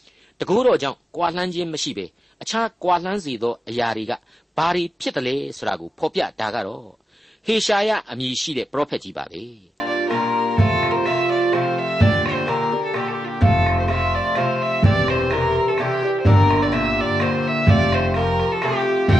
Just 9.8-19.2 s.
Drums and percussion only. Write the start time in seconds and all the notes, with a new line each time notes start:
10.11 bodhran
10.58 bodhran
10.83 bodhran
11.05 bodhran
11.53 bodhran
12.01 bodhran
12.26 bodhran
12.48 bodhran
12.94 bodhran
13.42 bodhran
13.67 bodhran
13.88 bodhran
14.35 bodhran
14.83 bodhran
15.08 bodhran
15.31 bodhran
15.78 bodhran
16.25 bodhran
16.51 bodhran
16.73 bodhran
17.20 bodhran
17.67 bodhran
17.92 bodhran
18.14 bodhran
18.40 bodhran
18.62 bodhran
19.08 bodhran